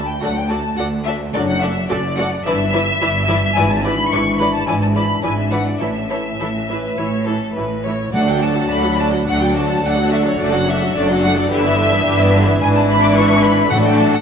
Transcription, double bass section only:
0.00 0.15 D2 medium
0.22 0.72 D2 medium
0.79 1.28 D2 medium
1.35 1.84 F#1 medium
1.90 2.39 F#1 medium
2.45 2.95 G1 medium
3.01 3.50 G1 medium
3.57 4.06 G#1 medium
4.13 4.62 G#1 medium
4.68 5.17 G#1 medium
5.24 5.75 G#1 medium
5.82 6.34 A1 medium
6.41 6.91 A1 medium
6.99 7.49 A1 medium
7.56 8.07 A1 medium
8.14 8.64 D2 medium
8.70 9.20 D2 medium
9.26 9.76 D2 medium
9.83 10.32 D2 medium
10.38 10.88 F#1 medium
10.95 11.44 F#1 medium
11.50 11.99 G1 medium
12.05 12.54 G1 medium
12.61 13.68 G#1 medium
13.71 14.21 A1 medium

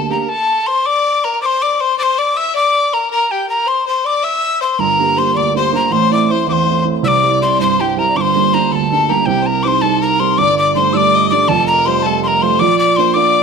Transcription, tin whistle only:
0.11 0.30 A#5 medium
0.29 0.68 A5 loud
0.67 0.87 C6 medium
0.86 1.26 D6 loud
1.24 1.41 A#5 medium
1.42 1.47 D6 medium
1.46 1.63 C6 loud
1.62 1.75 D6 medium
1.75 1.82 D6 medium
1.80 1.98 C6 medium
1.99 2.04 D6 loud
2.03 2.20 C6 loud
2.18 2.38 D6 loud
2.37 2.54 E6 medium
2.55 2.95 D6 loud
2.94 3.11 A#5 medium
3.12 3.33 A#5 medium
3.31 3.49 G5 medium
3.50 3.70 A#5 medium
3.68 3.87 C6 loud
3.88 4.08 C6 loud
4.06 4.26 D6 loud
4.24 4.62 E6 loud
4.62 4.82 C6 medium
4.80 5.20 A#5 loud
5.18 5.38 C6 medium
5.37 5.56 D6 loud
5.57 5.73 C6 medium
5.75 5.94 A#5 medium
5.92 6.12 C6 loud
6.13 6.33 D6 medium
6.31 6.48 C6 medium
6.49 6.84 C6 medium
6.49 6.54 D6 medium
7.04 7.39 D6 loud
7.04 7.09 E6 loud
7.42 7.58 C6 medium
7.61 7.82 C6 loud
7.81 8.00 G5 medium
7.99 8.18 A#5 medium
8.16 8.22 D6 medium
8.21 8.56 C6 loud
8.54 8.73 A#5 medium
8.72 9.08 A5 medium
8.72 8.76 C6 medium
9.08 9.27 A#5 medium
9.26 9.48 G5 loud
9.46 9.64 A#5 loud
9.63 9.69 D6 medium
9.68 9.83 C6 medium
9.82 10.01 A5 loud
10.02 10.21 A#5 loud
10.20 10.40 C6 loud
10.38 10.57 D6 loud
10.58 10.75 D6 loud
10.75 10.95 C6 medium
10.93 10.98 E6 loud
10.97 11.29 D6 loud
11.30 11.50 D6 loud
11.48 11.67 A5 loud
11.67 11.87 A#5 loud
11.86 12.04 C6 medium
12.02 12.22 A5 loud
12.23 12.29 C6 medium
12.28 12.44 A#5 medium
12.42 12.61 C6 medium
12.59 12.78 D6 loud
12.79 12.98 D6 loud
12.96 13.15 C6 medium
13.14 13.42 D6 loud

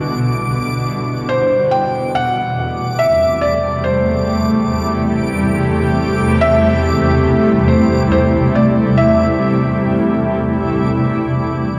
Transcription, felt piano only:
1.29 1.73 C5 medium
1.71 2.11 G5 medium
2.15 3.03 F#5 medium
2.99 3.43 E5 medium
3.41 3.86 D5 medium
3.84 5.09 C5 medium
6.41 7.74 E5 loud
7.68 8.10 C5 medium
8.12 8.57 C5 medium
8.55 9.00 D5 medium
8.97 11.09 E5 medium

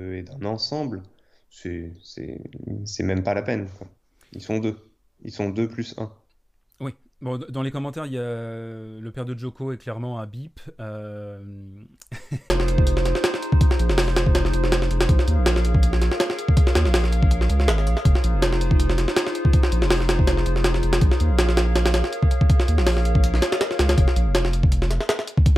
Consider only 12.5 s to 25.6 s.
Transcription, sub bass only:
12.50 13.14 F1 medium
13.79 13.91 A#1 loud
13.89 14.52 F1 medium
14.53 14.89 F1 medium
14.90 15.07 F1 loud
15.09 15.18 A#1 loud
15.27 15.39 D#2 loud
15.38 16.10 A#1 medium
16.76 16.87 D#2 loud
16.86 17.48 A#1 medium
17.50 17.70 C#2 loud
17.68 17.88 G#1 medium
17.87 17.96 A#1 loud
18.05 18.14 F1 loud
18.24 18.35 A#1 loud
18.34 19.06 F1 medium
19.72 19.84 A#1 loud
19.82 20.45 F1 medium
20.46 20.82 F1 medium
20.83 21.00 F1 loud
21.02 21.11 A#1 loud
21.20 21.32 D#2 loud
21.30 22.03 A#1 medium
22.68 22.80 D#2 loud
22.78 23.41 A#1 medium
23.79 23.96 C#2 medium
23.98 24.07 F1 loud
24.16 24.28 A#1 loud
24.26 24.99 F1 medium

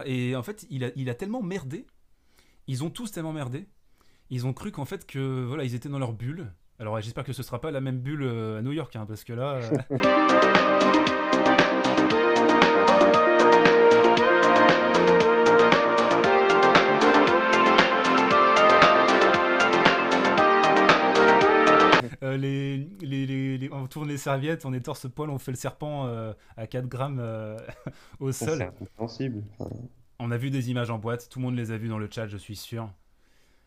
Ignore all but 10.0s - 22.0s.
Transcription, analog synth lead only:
10.03 10.27 D5 loud
10.29 10.64 D#5 loud
10.64 10.77 D5 loud
12.11 12.89 A#4 loud
12.88 13.13 D5 loud
13.14 13.41 D#5 loud
13.40 13.64 A#4 loud
13.65 14.13 A#4 loud
14.17 14.96 C5 loud
14.95 15.20 A#4 loud
15.20 15.74 A#4 loud
15.72 16.11 D5 loud
16.24 17.03 G4 loud
17.01 17.26 A#4 medium
17.27 18.01 C5 loud
18.30 18.58 D5 loud
18.56 19.08 D#5 loud
20.37 20.85 G4 loud
21.15 21.39 A#4 loud
21.41 22.00 A4 loud

